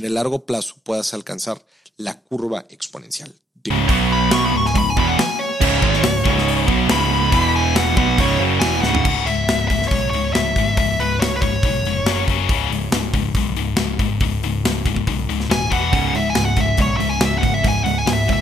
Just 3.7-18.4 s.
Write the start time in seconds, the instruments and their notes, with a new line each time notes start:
Already playing: picked electric bass C#1, distorted electric guitar C#2 G#2 C#3
3.89 picked electric bass B1, distorted electric guitar B2 F#3 B3, kick, open hi-hat
4.12 lead electric guitar B5
4.31 picked electric bass B1, distorted electric guitar B2 F#3 B3, lead electric guitar C#6, snare, open hi-hat
4.45 lead electric guitar B5
4.54 picked electric bass C#1, distorted electric guitar C#2 G#2, lead electric guitar C#6
4.66 lead electric guitar G#5, snare
4.75 picked electric bass C#1, distorted electric guitar C#2 G#2, lead electric guitar B5, kick, open hi-hat
4.90 lead electric guitar G#5
4.96 picked electric bass E1, distorted electric guitar E2 B2 E3, lead electric guitar B5, kick
5.07 lead electric guitar F#5
5.18 lead electric guitar G#5, muted picked electric bass stroke, muted distorted electric guitar stroke, muted overdriven electric guitar stroke, snare, open hi-hat
5.39 lead electric guitar C#5
5.61 picked electric bass C#1, distorted electric guitar C#2 G#2 C#3, kick, crash
5.82 picked electric bass G#1, distorted electric guitar G#2 D#3 G#3, kick
5.93 snare
6.02 picked electric bass C#1, distorted electric guitar C#2 G#2, snare, open hi-hat
6.24 picked electric bass C#1, distorted electric guitar C#2 G#2 C#3, kick
6.38 snare
6.48 open hi-hat
6.67 picked electric bass B1, distorted electric guitar B2 F#3 B3, kick
6.88 picked electric bass C#1, distorted electric guitar C#2 G#2 C#3, lead electric guitar B5, snare, open hi-hat
7.32 picked electric bass E1, distorted electric guitar E2 B2 E3, kick, open hi-hat
7.56 lead electric guitar G#5
7.76 lead electric guitar F#5, snare, open hi-hat
7.96 picked electric bass B1, distorted electric guitar B2 F#3 B3, lead electric guitar F#5, kick
8.18 picked electric bass C#1, distorted electric guitar C#2 G#2 C#3, lead electric guitar C#5, kick, open hi-hat
8.39 picked electric bass F#1, distorted electric guitar F#2 C#3 F#3
8.60 picked electric bass E1, distorted electric guitar E2 B2 E3, lead electric guitar G#5, snare, open hi-hat
8.81 picked electric bass C#1, distorted electric guitar C#2 G#2, lead electric guitar F#5, snare
8.86 distorted electric guitar C#3
8.95 floor tom
9.05 picked electric bass C#1, distorted electric guitar C#2 G#2 C#3, kick, crash
9.26 picked electric bass C#1, distorted electric guitar C#2 G#2, lead electric guitar E5, open hi-hat
9.48 picked electric bass C#1, distorted electric guitar C#2 G#2, snare, open hi-hat
9.68 distorted electric guitar C#2 G#2, lead electric guitar E5, kick, open hi-hat
9.82 snare
9.88 picked electric bass B1, distorted electric guitar C#2 G#2, lead electric guitar C#5, kick, open hi-hat
10.11 picked electric bass C#1, distorted electric guitar C#2, lead electric guitar C#5, open hi-hat
10.15 distorted electric guitar G#2
10.33 picked electric bass C#1, distorted electric guitar C#2 G#2, lead electric guitar E5, snare, open hi-hat
10.56 picked electric bass G#1, distorted electric guitar C#2 G#2, kick, open hi-hat
10.77 picked electric bass C#1, distorted electric guitar C#2 G#2, lead electric guitar E5, kick, open hi-hat
10.98 picked electric bass C#1, distorted electric guitar C#2 G#2, lead electric guitar B4, open hi-hat
11.19 picked electric bass C#1, distorted electric guitar C#2, lead electric guitar C#5, snare, open hi-hat
11.23 distorted electric guitar G#2
11.36 lead electric guitar B4
11.41 distorted electric guitar C#2 G#2, lead electric guitar C#5, kick, open hi-hat
11.63 picked electric bass B1, distorted electric guitar C#2 G#2, kick, open hi-hat
11.82 picked electric bass F1, open hi-hat
11.87 distorted electric guitar C#2 G#2
12.05 picked electric bass F#1, distorted electric guitar F#2 C#3 F#3, snare, open hi-hat
12.28 picked electric bass F#1, distorted electric guitar F#2 C#3 F#3, kick, open hi-hat
12.49 picked electric bass C#1, distorted electric guitar C#2 G#2 C#3, kick, open hi-hat
12.70 picked electric bass C#1, distorted electric guitar C#2 G#2, open hi-hat
12.91 picked electric bass C#1, distorted electric guitar C#2 G#2, snare, open hi-hat
13.14 distorted electric guitar C#2 G#2, kick, open hi-hat
13.34 picked electric bass B1, distorted electric guitar C#2 G#2, kick, open hi-hat
13.56 picked electric bass C#1, distorted electric guitar C#2 G#2, open hi-hat
13.76 picked electric bass C#1, distorted electric guitar C#2 G#2, snare, open hi-hat
13.99 picked electric bass G#1, distorted electric guitar C#2 G#2, kick, open hi-hat
14.20 picked electric bass C#1, distorted electric guitar C#2 G#2, kick, open hi-hat
14.41 picked electric bass C#1, distorted electric guitar C#2 G#2, open hi-hat
14.64 picked electric bass C#1, distorted electric guitar C#2 G#2, snare, open hi-hat
14.86 distorted electric guitar C#2 G#2, kick, open hi-hat
14.96 kick
15.07 picked electric bass B1, distorted electric guitar C#2 G#2, kick, open hi-hat
15.29 picked electric bass C#1, distorted electric guitar C#2 G#2, open hi-hat
15.40 snare
15.49 picked electric bass D#1, distorted electric guitar C#2 G#2, lead electric guitar G#5, snare, open hi-hat
15.70 picked electric bass E1, distorted electric guitar E2 B2 E3, lead electric guitar F#5, kick, open hi-hat
15.92 picked electric bass C#1, distorted electric guitar C#2 G#2 C#3, kick, open hi-hat
16.14 picked electric bass C#1, distorted electric guitar C#2 G#2, lead electric guitar E5, open hi-hat
16.30 lead electric guitar G#5
16.35 picked electric bass C#1, distorted electric guitar C#2 G#2, snare, open hi-hat
16.45 lead electric guitar F#5
16.56 distorted electric guitar C#2 G#2, kick, open hi-hat
16.60 lead electric guitar E5
16.77 picked electric bass B1, distorted electric guitar C#2 G#2, kick, open hi-hat
16.81 lead electric guitar C#5
16.97 distorted electric guitar C#2 G#2, lead electric guitar E5, open hi-hat
17.02 picked electric bass C#1
17.09 lead electric guitar G#5
17.21 picked electric bass C#1, distorted electric guitar C#2 G#2, snare, open hi-hat
17.25 lead electric guitar E5
17.39 distorted electric guitar C#2 G#2, lead electric guitar F#5
17.43 picked electric bass G#1, kick, open hi-hat
17.54 lead electric guitar E5
17.63 picked electric bass C#1, distorted electric guitar C#2 G#2, kick, open hi-hat
17.68 lead electric guitar G#5
17.84 picked electric bass C#1, distorted electric guitar C#2 G#2, lead electric guitar F#5, open hi-hat
17.98 lead electric guitar G#5
18.06 picked electric bass C#1, distorted electric guitar C#2 G#2, snare, open hi-hat
18.13 lead electric guitar E5
18.28 distorted electric guitar C#2 G#2, kick, open hi-hat
18.33 lead electric guitar E5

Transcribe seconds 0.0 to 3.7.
el largo plazo puedas alcanzar la curva exponencial. Te